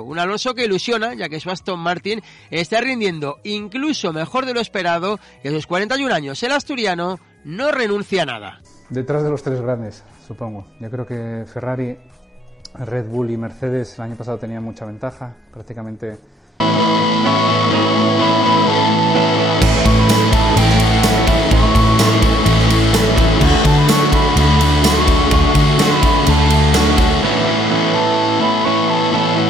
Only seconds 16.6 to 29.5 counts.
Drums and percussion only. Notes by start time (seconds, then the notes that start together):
19.62 kick, crash
19.86 kick, ride
20.09 snare, ride, tambourine
20.33 kick, ride
20.57 ride
20.69 snare
20.80 ride
21.03 snare, ride, tambourine
21.27 kick, ride
21.51 kick, ride
21.75 kick, ride
21.99 snare, ride, tambourine
22.22 kick, ride
22.46 ride
22.59 snare
22.70 ride
22.94 snare, ride, tambourine
23.18 kick, ride
23.41 kick, crash
23.65 kick, ride
23.89 snare, ride, tambourine
24.12 kick, ride
24.37 ride
24.61 ride
24.84 snare, ride, tambourine
25.08 kick, ride
25.31 kick, ride
25.55 kick, ride
25.79 snare, ride, tambourine
26.03 kick, ride
26.26 ride
26.50 ride
26.74 snare, ride, tambourine
26.98 kick, ride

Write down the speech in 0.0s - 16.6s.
Un Alonso que ilusiona, ya que su Aston Martin está rindiendo incluso mejor de lo esperado y a sus 41 años el asturiano no renuncia a nada. Detrás de los tres grandes, supongo. Yo creo que Ferrari, Red Bull y Mercedes el año pasado tenían mucha ventaja. Prácticamente